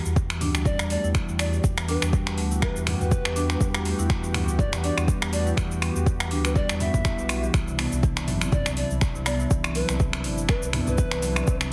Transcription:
Already playing: E3 B3 F#4 G4
0.05 E2, cabasa
0.16 kick, cabasa
0.30 E3, finger snap, cabasa
0.41 D2 D4, mid tom, open hi-hat, cabasa
0.55 G3, finger snap, cabasa
0.65 G3 D5, kick, mid tom, cabasa
0.79 E2, finger snap, cabasa
0.90 A3 D5, open hi-hat, cabasa
1.04 E2 E4, cabasa
1.15 E3, finger snap, kick, cabasa
1.28 E2, cabasa
1.39 D5, finger snap, open hi-hat, cabasa
1.53 cabasa
1.64 E2, kick, cabasa
1.78 E3, finger snap, cabasa
1.88 D4 B4, open hi-hat, cabasa
2.02 E2 G3, finger snap, cabasa
2.13 G3, kick, cabasa
2.27 finger snap, cabasa
2.38 D2 A3, open hi-hat, cabasa
2.51 E4, cabasa
2.62 E3 B4, finger snap, kick, cabasa
2.76 E2, cabasa
2.87 finger snap, mid tom, open hi-hat, cabasa
3.00 E2 B4, mid tom, cabasa
3.11 kick, cabasa
3.25 E2 E3, finger snap, cabasa
3.36 D4, open hi-hat, cabasa
3.50 G3, finger snap, cabasa
3.61 E2 G3, kick, cabasa
3.75 finger snap, cabasa
3.85 A3, open hi-hat, cabasa
3.99 E2 E4, cabasa
4.10 E3, finger snap, kick, cabasa
4.24 cabasa
4.34 D2, finger snap, mid tom, open hi-hat, cabasa
4.48 cabasa
4.59 D5, kick, mid tom, cabasa
4.73 E2 E3, finger snap, cabasa
4.83 D4 D5, open hi-hat, cabasa
4.97 E2 G3, finger snap, cabasa
5.08 G3, kick, cabasa
5.22 E2, finger snap, cabasa
5.32 A3 D5, open hi-hat, cabasa
5.46 E4, cabasa
5.57 E2 E3, finger snap, kick, cabasa
5.71 cabasa
5.82 finger snap, open hi-hat, cabasa
5.96 E2, cabasa
6.06 kick, cabasa
6.20 E3, finger snap, cabasa
6.31 D2 D4, open hi-hat, cabasa
6.45 G3 B4, finger snap, cabasa
6.56 G3 D5, kick, cabasa
6.69 E2, finger snap, cabasa
6.80 B3 E5, mid tom, open hi-hat, cabasa
6.94 E2 B3, kick, mid tom, cabasa
7.05 E4, finger snap, kick, cabasa
7.18 B1 B2, cabasa
7.29 finger snap, open hi-hat, cabasa
7.43 E3, cabasa
7.54 C2 C3 D4 E4, finger snap, kick, cabasa
7.68 C3, cabasa
7.79 B3, finger snap, open hi-hat, cabasa
7.92 C2 C3, cabasa
8.03 E3, kick, cabasa
8.17 finger snap, cabasa
8.28 G1 F#3, mid tom, open hi-hat, cabasa
8.41 C4, finger snap, cabasa
8.52 D5, kick, mid tom, cabasa
8.66 C2, finger snap, cabasa
8.77 D5, open hi-hat, cabasa
8.91 C2, cabasa
9.01 finger snap, kick, cabasa
9.15 C2 C3, cabasa
9.26 B3 D5, finger snap, open hi-hat, cabasa
9.40 C3, cabasa
9.51 C2 E3, kick, cabasa
9.64 finger snap, cabasa
9.75 F#3 B4, open hi-hat, cabasa
9.89 C2 C4, finger snap, cabasa
10.00 C3, kick, cabasa
10.13 finger snap, cabasa
10.24 G1, open hi-hat, cabasa
10.38 cabasa
10.49 B4, finger snap, kick, cabasa
10.62 C2 C3, cabasa
10.73 B3, finger snap, mid tom, open hi-hat, cabasa
10.87 C2 C3 B4, mid tom, cabasa
10.98 E3, kick, cabasa
11.11 C2, finger snap, cabasa
11.22 F#3, open hi-hat, cabasa
11.36 C4, finger snap, cabasa
11.47 C2 C3, kick, cabasa
11.61 finger snap, cabasa

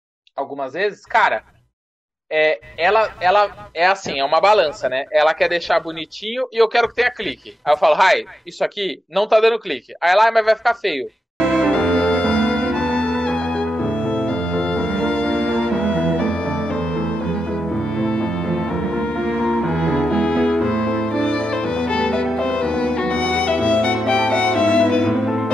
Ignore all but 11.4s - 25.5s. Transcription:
Already playing: C2 C4 E4 C5 E5
11.50 C5
11.63 D4 G4
11.73 F2 C4 A4 F5
11.87 C4
11.99 A4
12.11 B3 C5
12.24 D2 A3 B4
12.37 B3
12.50 B4
12.61 C4 F4
12.75 E2 B3 A5
12.89 B3
13.02 A4
13.14 B4
13.27 E2 G#5
13.42 B3
13.55 G#4
13.67 B4
13.78 A2 D3 A4 E5
14.03 C3 C4 E4 A4
14.27 F2 F3 F5
14.52 E3 C4 F4 A4
14.76 D2 F3 A#4
14.88 G3
15.00 A3 D4 F4 A#4
15.24 A#3 D4 F4 A#4
15.48 D4 F4 A#4
15.71 E2 G#3 B4 E5
15.94 E3 B3 E4 B4
16.19 F2 A3 A4 D5
16.43 D3 A3 D4 D5
16.70 E2 E3 C5
16.95 A3 E4 C5
17.21 E2 F3 G#4 B4
17.34 G#3
17.46 F3 G#3 E4 B4
17.59 E3
17.71 A2 D3 E4 A4
17.95 C3 A3 E4 C5
18.20 F2 F3 F4
18.44 E3 A3 F4 C5
18.68 D2 F3 A#4
18.82 G3
18.92 A3 A#3 F4 A#4
19.15 A#3 F4 A#4
19.39 A#3 F4 A#4
19.63 E2 E3 E4 G#4
19.87 D3 B3 E4 G#4
20.10 G#3 B3 E4 G#4
20.35 B3 E4 G#4
20.60 A2 A3 E4 C5
20.86 C4 E4 A4
21.13 C4 D4 E4 A4 D5
21.38 C4 E4 A4
21.51 C4 C5
21.64 E2 G3 B3 B4
21.76 B3
21.88 A3 G4 A4
22.00 B4
22.13 B3 B4 E5
22.25 G5
22.38 C4 C5 E5
22.49 B4
22.61 D#2 F#3 B3 B4
22.74 B3
22.87 F#4
22.98 F#3 F#4 B4
23.11 E2 G3 F#4 F#5
23.24 B3
23.36 G4
23.47 E4 B4 E5
23.59 A2 C4 E4 E5
23.71 C4
23.83 F#4 A4 F#5
23.94 C5
24.06 G4 E5 G5
24.19 A5
24.31 F#4 E5 F#5
24.44 C5
24.55 G#2 B3 E4 E5
24.68 B3
24.80 B4
24.91 B3 E4 B4
25.04 A2 C4
25.15 C4
25.27 A4
25.38 C5
25.50 F2

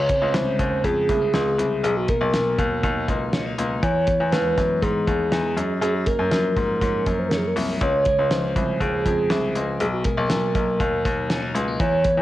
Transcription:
Already playing: C#3 C#5
0.09 C4, kick, closed hi-hat
0.22 C#2
0.34 C2 G#3 C5, snare, closed hi-hat
0.59 D#2 C4, kick, closed hi-hat
0.84 F2 F4 G#4, kick, closed hi-hat
1.09 C2 A#3, kick, closed hi-hat
1.22 C4
1.34 C#2 F4, snare, closed hi-hat
1.59 C2 C4, closed hi-hat
1.84 B1 B2 G#4, closed hi-hat
1.97 F#4
2.08 A#3 A#4, kick, closed hi-hat
2.21 B1
2.33 B1 F#3, snare, closed hi-hat
2.58 D#2 A#3, kick, closed hi-hat
2.83 D#2 D#4, kick, closed hi-hat
3.08 C#2 A#3, kick, closed hi-hat
3.33 C#4, snare, closed hi-hat
3.46 D#4
3.58 C#2 A#3, closed hi-hat
3.82 E2 E3 C#5, kick, closed hi-hat
4.07 B3, kick, closed hi-hat
4.20 E2
4.32 D#2 G#3 B4, snare, closed hi-hat
4.57 F#2 B3, kick, snare, closed hi-hat
4.82 G#2 D#4 G#4, kick, closed hi-hat
5.07 D#2 B3, kick, closed hi-hat
5.32 E2 D#4, snare, closed hi-hat
5.57 F#2, closed hi-hat
5.81 F#2 G#4, closed hi-hat
5.95 F#4
6.06 A#3 A#4, kick, closed hi-hat
6.19 F#2
6.31 F#2 F3, snare, closed hi-hat
6.57 G#2 A#3, kick, closed hi-hat
6.82 G#2 C#4, kick, closed hi-hat
7.06 F#2 A#3, kick, closed hi-hat
7.19 C5
7.29 C#4 A#4, snare, closed hi-hat
7.37 G#4
7.47 A#4
7.56 C2 A#3, open hi-hat
7.81 C#2 C#3 C#5, kick, closed hi-hat
8.05 G#3, kick, closed hi-hat
8.19 C#2
8.31 F3 C5, snare, closed hi-hat
8.56 C2 G#3, kick, closed hi-hat
8.80 D#2 C4 G#4, kick, closed hi-hat
9.06 F2 G#3, kick, closed hi-hat
9.30 C2 C4, snare, closed hi-hat
9.56 C#2 G#3, closed hi-hat
9.80 B1 B2 G#4, closed hi-hat
9.93 F#4
10.04 G#3 A#4, kick, closed hi-hat
10.18 B1 A#3
10.30 B1 F#3, snare, closed hi-hat
10.55 B1 A#3, kick, closed hi-hat
10.80 D#2 D#4, kick, closed hi-hat
11.05 D#2 A#3, kick, closed hi-hat
11.30 C#4, snare, closed hi-hat
11.42 D#4
11.55 C#2 G#3, closed hi-hat
11.68 A#3
11.80 E2 E3 C#5, kick, closed hi-hat
12.05 B3, kick, closed hi-hat
12.18 E2

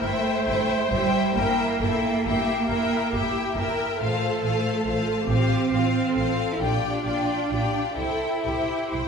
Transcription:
0.01 G1 A3 E4 C5 E5 G5
0.46 G1 E4 E5 G5
0.91 G1 G3 E4 E5 G5
1.36 G1 A#3 E4 A#4 E5 G5
1.80 G1 E4 A4 E5 G5
2.25 G1 E4 G4 E5 G5
2.69 G1 E4 A#4 E5 G5
3.12 G1 E4 G4 E5 G5
3.56 G1 E4 A#4 E5 G5
3.99 A1 A3 F4 A4 C5 F5
4.43 A1 F4 C5 F5
4.85 A1 F4 C5 F5
5.27 A1 C4 F4 G4 C5 F5
5.71 A1 F4 C5 F5
6.15 A1 F4 A4 C5 F5
6.54 E4
6.60 A#1 D4 F4 G4 D5 G5
7.05 A#1 F4 D5 G5
7.50 A#1 F4 G4 D5 G5
7.96 C2 E4 A4 C5 G5
8.43 C2 E4 G4 C5 G5
8.91 C2 E4 C5 G5

